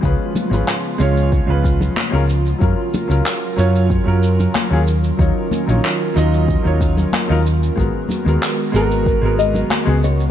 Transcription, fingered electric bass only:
X:1
M:4/4
L:1/16
Q:1/4=93
K:G#dor
V:1 name="Fingered electric bass" clef=bass
C,, z2 G,,, z2 C,,2 z C,,2 z2 C,,2 z | F,, z2 C,, z2 F,,2 z F,,2 z2 D,,2 z | D,, z2 A,,, z2 D,,2 z D,,2 z2 D,,2 z | G,,, z2 D,, z2 G,,,2 z G,,,2 z2 C,,2 z |]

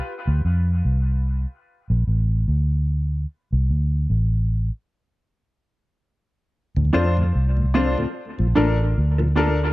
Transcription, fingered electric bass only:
X:1
M:4/4
L:1/16
Q:"Swing 16ths" 1/4=74
K:Dm
V:1 name="Fingered electric bass" clef=bass
z D,, F,,2 C,,3 z2 B,,, A,,,2 D,,4 | z C,, D,,2 A,,,3 z8 z | z D,, F,,2 C,,3 z2 B,,, A,,,2 D,,4 |]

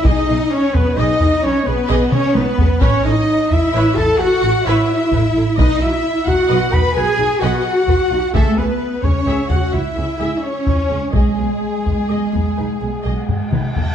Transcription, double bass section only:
X:1
M:12/8
L:1/8
Q:3/8=87
K:G#phr
V:1 name="Double bass section" clef=bass
B,,, B,,, z B,,, B,,, B,,, B,,, B,,, B,,, z B,,, B,,, | A,,, A,,, z A,,, A,,, A,,, A,,, A,,, A,,, z A,,, A,,, | B,,, B,,, z B,,, B,,, B,,, B,,, B,,, B,,, z B,,, B,,, | C,, C,, z C,, C,, C,, C,, C,, C,, z C,, C,, |
B,,, B,,, z B,,, B,,, B,,, B,,, B,,, B,,, z B,,, B,,, |]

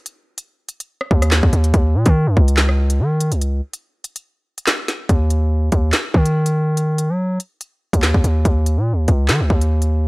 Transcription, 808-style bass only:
X:1
M:4/4
L:1/16
Q:1/4=143
K:Ebm
V:1 name="808-style bass" clef=bass
z8 z2 E,,3 E,, E,,2 | E,,2 B,, E,2 G,, D,,6 E,3 D,,- | D,,2 z12 z2 | E,,6 E,,2 z2 E,6- |
E,3 G,3 z4 z E,,2 E,, E,,2 | E,,3 B,,3/2 E,,3/2 D,,2 E, D,, E,,6 |]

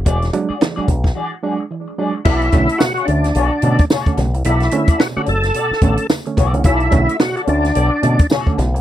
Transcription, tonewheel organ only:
X:1
M:4/4
L:1/16
Q:"Swing 16ths" 1/4=109
K:Bdor
V:1 name="Tonewheel organ"
z16 | E4 F F D6 z4 | E4 F F A6 z4 | E4 F F D6 z4 |]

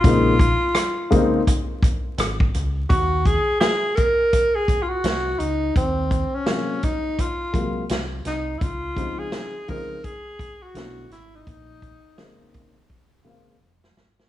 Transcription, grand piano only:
X:1
M:4/4
L:1/8
Q:"Swing 16ths" 1/4=84
K:Bbm
V:1 name="Grand piano"
[D,A,B,CE] z2 [D,A,B,CE] z4 | z8 | z2 [C,G,A,B,F] z2 [C,G,A,B,F] z2 | z [D,F,A,CE] z [D,F,A,CE] z2 [=D,=A,=B,^C=E] z |
z2 [D,A,B,CE] z2 [D,A,B,CF] z2 |]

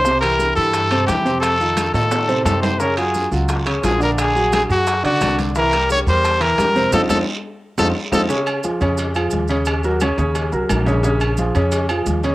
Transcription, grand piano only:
X:1
M:4/4
L:1/8
Q:1/4=175
K:Bbm
V:1 name="Grand piano"
[C,Cc] [=E,=E=G]2 [E,EG]2 [C,Cc] [E,EG] [C,Cc]- | [C,Cc] [E,EF]2 [E,EF]2 [C,Cc] [C,Cc]2 | [D,Dd] [G,FG]2 [G,FG]2 [D,Dd] [F,FG] [=D,=D=d]- | [=D,=D=d] [^F,^FA]2 [F,FA]2 [D,Dd] [D,Dd]2 |
[=E,=E=e] [=G,=GB]2 [G,GB]2 [E,Ee] [G,GB] [C,Cc] | [CEF] [CEF] z3 [CEF] z [CEF] | [D,Dd]2 [F,FA] [D,Dd]2 [F,FA]2 [D,Dd]- | [D,Dd] [G,GB] [D,Dd] [D,Dd]2 [G,GB]2 [D,Dd] |
[D,Dd]2 [F,FA] [D,Dd]2 [F,FA]2 [D,Dd] |]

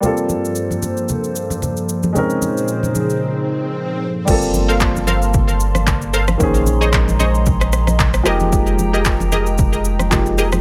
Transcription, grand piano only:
X:1
M:4/4
L:1/8
Q:"Swing 16ths" 1/4=113
K:Bblyd
V:1 name="Grand piano"
[G,B,CFA]8 | [_A,C_D_EB]6- [A,CDEB] z | [G,A,B,CFA]8 | [_E,B,_D_Ac]6- [E,B,DAc] [F,_A,B,_EG]- |
[F,_A,B,_EG]6 [F,A,B,EG]2 |]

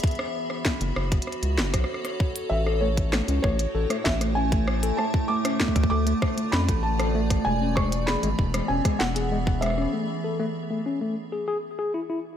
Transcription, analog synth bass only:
X:1
M:4/4
L:1/16
Q:1/4=97
K:A
V:1 name="Analog synth bass" clef=bass
z4 z F,,, F,,, z2 C,, F,,, B,,, z4 | A,,,4- A,,, C,, A,,, z A,,, z A,,,6 | z4 z D,, D,, z3 =F,, A,,,4- A,,, | E,,,4- E,,, G,,, E,,, z E,,, z E,,,6 |
z16 |]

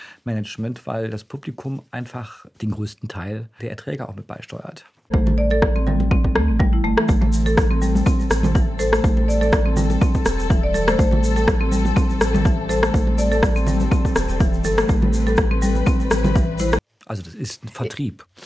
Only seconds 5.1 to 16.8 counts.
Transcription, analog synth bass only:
X:1
M:4/4
L:1/16
Q:"Swing 16ths" 1/4=123
K:Am
V:1 name="Analog synth bass" clef=bass
A,,,8- A,,,2 D,, A,,,3 G,,, z | A,,,8 z2 A,,,6 | A,,,8 z2 E,,,6 | A,,,8 z2 A,,,6 |
A,,,8 z2 E,,, E,,,3 G,,,2 | A,,,8 z2 A,,,6 |]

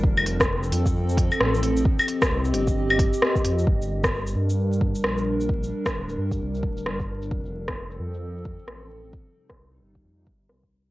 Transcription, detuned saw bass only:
X:1
M:4/4
L:1/8
Q:"Swing 16ths" 1/4=132
K:Gm
V:1 name="Detuned saw bass" clef=bass
F,,,3 F,,2 z A,,,2 | z2 C,, G,,,2 z2 F,, | G,,,3 G,,2 z B,,,2- | B,,, z D,,, G,, C,, D,,, G,,,2 |
F,,,3 F,,2 z A,,,2 | z2 C,, G,,, F,, G,,, C,,2 |]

